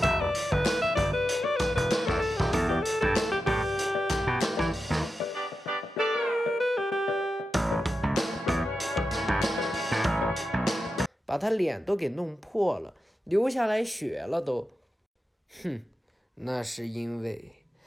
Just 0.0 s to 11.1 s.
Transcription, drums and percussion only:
0.03 kick, closed hi-hat
0.35 closed hi-hat
0.52 kick
0.66 snare, clap, closed hi-hat
0.97 kick, closed hi-hat
1.29 closed hi-hat
1.59 kick, snare, clap, closed hi-hat
1.78 closed hi-hat
1.90 snare, clap, closed hi-hat
2.08 kick, snare
2.22 open hi-hat
2.40 kick, snare
2.53 kick, closed hi-hat
2.85 closed hi-hat
3.02 kick
3.16 snare, clap, closed hi-hat
3.47 kick, open hi-hat
3.79 closed hi-hat
4.09 kick, snare, clap, closed hi-hat
4.41 snare, clap, closed hi-hat
4.59 kick, snare
4.73 open hi-hat
4.92 snare
7.54 kick, closed hi-hat
7.86 kick, closed hi-hat
8.17 snare, clap, closed hi-hat
8.48 kick, closed hi-hat
8.80 closed hi-hat
8.97 kick
9.11 snare, closed hi-hat
9.28 kick
9.42 snare, clap, closed hi-hat
9.61 snare
9.74 open hi-hat
9.92 snare
10.04 kick, closed hi-hat
10.36 closed hi-hat
10.67 snare, clap, closed hi-hat
10.98 closed hi-hat

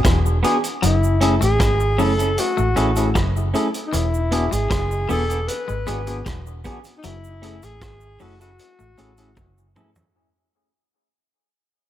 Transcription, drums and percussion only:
0.05 kick, cross-stick, closed hi-hat, cabasa
0.26 cabasa
0.44 closed hi-hat, cabasa
0.64 closed hi-hat, cabasa
0.83 closed hi-hat, cabasa
1.04 cabasa
1.21 closed hi-hat, cabasa
1.42 closed hi-hat, cabasa
1.60 kick, cross-stick, closed hi-hat, cabasa
1.80 cabasa
1.99 open hi-hat, cabasa
2.19 closed hi-hat, cabasa
2.38 closed hi-hat, cabasa
2.58 cabasa
2.77 closed hi-hat, cabasa
2.96 closed hi-hat, cabasa
3.15 kick, cross-stick, closed hi-hat, cabasa
3.37 cabasa
3.55 closed hi-hat, cabasa
3.74 closed hi-hat, cabasa
3.93 closed hi-hat, cabasa
4.14 cabasa
4.32 closed hi-hat, cabasa
4.52 closed hi-hat, cabasa
4.71 kick, cross-stick, closed hi-hat, cabasa
4.91 cabasa
5.10 open hi-hat, cabasa
5.30 closed hi-hat, cabasa
5.48 closed hi-hat, cabasa
5.69 cabasa
5.87 closed hi-hat, cabasa
6.07 closed hi-hat, cabasa
6.26 kick, cross-stick, closed hi-hat, cabasa
6.47 cabasa
6.64 kick, closed hi-hat, cabasa
6.84 closed hi-hat, cabasa
7.03 closed hi-hat, cabasa
7.24 cabasa
7.43 closed hi-hat, cabasa
7.63 closed hi-hat, cabasa
7.82 kick, cross-stick, closed hi-hat, cabasa
8.00 cabasa
8.20 open hi-hat, cabasa
8.41 closed hi-hat, cabasa
8.59 closed hi-hat, cabasa
8.79 cabasa
8.98 closed hi-hat, cabasa
9.17 closed hi-hat, cabasa
9.37 kick, high tom, cabasa
9.58 cabasa
9.76 mid tom, cabasa
9.95 floor tom, cabasa

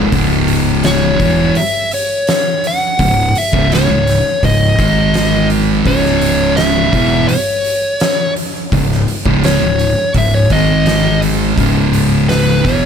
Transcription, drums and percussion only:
0.12 kick, open hi-hat
0.48 open hi-hat
0.83 snare, open hi-hat
1.20 kick, open hi-hat
1.55 open hi-hat
1.91 open hi-hat
2.27 snare, open hi-hat
2.64 open hi-hat
2.99 kick, open hi-hat
3.35 open hi-hat
3.53 kick
3.72 snare, open hi-hat
4.07 snare, open hi-hat
4.43 kick, open hi-hat
4.79 kick, open hi-hat
5.14 snare, open hi-hat
5.50 open hi-hat
5.86 kick, open hi-hat
6.05 snare
6.21 open hi-hat
6.57 snare, open hi-hat
6.93 kick, open hi-hat
7.29 open hi-hat
7.64 open hi-hat
8.00 snare, open hi-hat
8.36 open hi-hat
8.72 kick, open hi-hat
8.91 snare
9.08 open hi-hat
9.26 kick
9.44 snare, open hi-hat
9.79 open hi-hat
10.14 kick, open hi-hat
10.50 kick, open hi-hat
10.86 snare, open hi-hat
11.22 open hi-hat
11.58 kick, open hi-hat
11.93 open hi-hat
12.29 snare, open hi-hat
12.65 kick, snare, open hi-hat

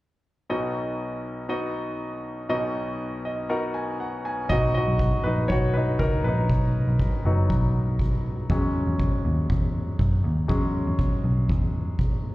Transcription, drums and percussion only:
4.50 kick
4.99 kick
5.50 kick
5.99 kick
6.50 kick
6.99 kick
7.50 kick
7.99 kick
8.50 kick
9.00 kick
9.50 kick
9.99 kick
10.49 kick
10.99 kick
11.49 kick
11.99 kick

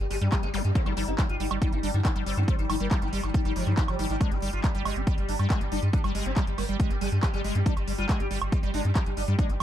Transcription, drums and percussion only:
0.11 open hi-hat
0.21 closed hi-hat
0.32 kick, clap, closed hi-hat, high woodblock
0.43 closed hi-hat
0.54 open hi-hat
0.65 closed hi-hat
0.75 kick, closed hi-hat
0.86 closed hi-hat, high woodblock
0.97 open hi-hat
1.08 closed hi-hat
1.19 kick, clap, closed hi-hat
1.29 closed hi-hat
1.40 open hi-hat
1.51 closed hi-hat, high woodblock
1.62 kick, closed hi-hat
1.72 closed hi-hat
1.83 open hi-hat
2.05 kick, clap, closed hi-hat, high woodblock
2.16 closed hi-hat
2.26 open hi-hat
2.37 closed hi-hat
2.48 kick, closed hi-hat
2.59 closed hi-hat
2.70 open hi-hat, high woodblock
2.80 closed hi-hat
2.91 kick, clap, closed hi-hat
3.02 closed hi-hat
3.13 open hi-hat
3.24 closed hi-hat, high woodblock
3.34 kick, closed hi-hat
3.45 closed hi-hat
3.56 open hi-hat
3.67 closed hi-hat
3.77 kick, clap, closed hi-hat
3.88 closed hi-hat, high woodblock
3.99 open hi-hat
4.10 closed hi-hat
4.21 kick, closed hi-hat, high woodblock
4.31 closed hi-hat
4.42 open hi-hat
4.53 closed hi-hat
4.64 kick, clap, closed hi-hat
4.75 closed hi-hat
4.85 open hi-hat, high woodblock
4.96 closed hi-hat
5.07 kick, closed hi-hat
5.18 closed hi-hat
5.29 open hi-hat
5.39 closed hi-hat, high woodblock
5.50 kick, clap, closed hi-hat
5.61 closed hi-hat
5.72 open hi-hat
5.83 closed hi-hat
5.93 kick, closed hi-hat
6.04 closed hi-hat, high woodblock
6.15 open hi-hat
6.26 closed hi-hat
6.36 kick, clap, closed hi-hat
6.47 closed hi-hat
6.58 open hi-hat, high woodblock
6.69 closed hi-hat
6.80 kick, closed hi-hat
6.90 closed hi-hat
7.01 open hi-hat
7.12 closed hi-hat
7.23 kick, clap, closed hi-hat, high woodblock
7.34 closed hi-hat
7.44 open hi-hat
7.55 closed hi-hat
7.66 kick, closed hi-hat
7.77 closed hi-hat, high woodblock
7.88 open hi-hat
7.98 closed hi-hat
8.09 kick, clap, closed hi-hat
8.20 closed hi-hat
8.31 open hi-hat
8.42 closed hi-hat, high woodblock
8.52 kick, closed hi-hat
8.63 closed hi-hat
8.74 open hi-hat
8.85 closed hi-hat
8.96 kick, clap, closed hi-hat, high woodblock
9.06 closed hi-hat
9.17 open hi-hat
9.28 closed hi-hat
9.39 kick, closed hi-hat
9.49 closed hi-hat

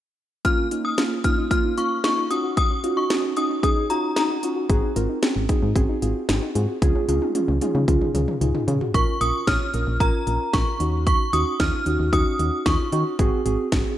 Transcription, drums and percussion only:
0.45 kick, closed hi-hat
0.71 closed hi-hat
0.98 snare, closed hi-hat
1.24 kick, closed hi-hat
1.51 kick, closed hi-hat
1.78 closed hi-hat
2.04 snare, closed hi-hat
2.31 closed hi-hat
2.57 kick, closed hi-hat
2.84 closed hi-hat
3.10 snare, closed hi-hat
3.37 closed hi-hat
3.63 kick, closed hi-hat
3.90 closed hi-hat
4.16 snare, closed hi-hat
4.43 closed hi-hat
4.70 kick, closed hi-hat
4.96 closed hi-hat
5.23 snare, closed hi-hat
5.49 kick, closed hi-hat
5.76 kick, closed hi-hat
6.02 closed hi-hat
6.29 snare, closed hi-hat
6.55 closed hi-hat
6.82 kick, closed hi-hat, high tom
6.95 high tom
7.09 closed hi-hat, high tom
7.22 high tom
7.35 closed hi-hat, mid tom
7.48 mid tom
7.61 closed hi-hat, mid tom
7.75 mid tom
7.88 kick, closed hi-hat, mid tom
8.01 mid tom
8.15 closed hi-hat, mid tom
8.28 mid tom
8.41 closed hi-hat, floor tom
8.55 floor tom
8.68 closed hi-hat, floor tom
8.81 floor tom
8.94 kick, closed hi-hat
9.21 closed hi-hat
9.47 kick, snare, closed hi-hat
9.74 closed hi-hat
10.00 kick, closed hi-hat
10.27 closed hi-hat
10.54 kick, snare, closed hi-hat
10.80 closed hi-hat
11.07 kick, closed hi-hat
11.33 closed hi-hat
11.60 kick, snare, closed hi-hat
11.86 closed hi-hat
12.13 kick, closed hi-hat
12.39 closed hi-hat
12.66 kick, snare, closed hi-hat
12.92 closed hi-hat
13.19 kick, closed hi-hat
13.46 closed hi-hat
13.72 kick, snare, closed hi-hat

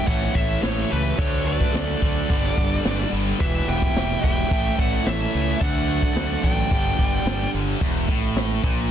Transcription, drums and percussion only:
0.07 kick, open hi-hat
0.21 snare
0.35 kick, open hi-hat
0.63 snare, open hi-hat
0.91 open hi-hat
1.19 kick, open hi-hat
1.47 open hi-hat
1.60 kick
1.75 snare, open hi-hat
2.02 kick, open hi-hat
2.30 kick, open hi-hat
2.44 snare
2.58 kick, open hi-hat
2.85 snare, open hi-hat
3.13 open hi-hat
3.40 kick, open hi-hat
3.68 open hi-hat
3.82 kick
3.96 snare, open hi-hat
4.24 kick, open hi-hat
4.51 kick, open hi-hat
4.66 snare
4.79 kick, open hi-hat
5.07 snare, open hi-hat
5.34 open hi-hat
5.61 kick, open hi-hat
5.89 open hi-hat
6.02 kick
6.16 snare, open hi-hat
6.44 kick, open hi-hat
6.71 kick, open hi-hat
6.99 kick, open hi-hat
7.27 snare, open hi-hat
7.55 open hi-hat
7.81 kick, crash
8.09 kick
8.36 snare, crash
8.64 kick

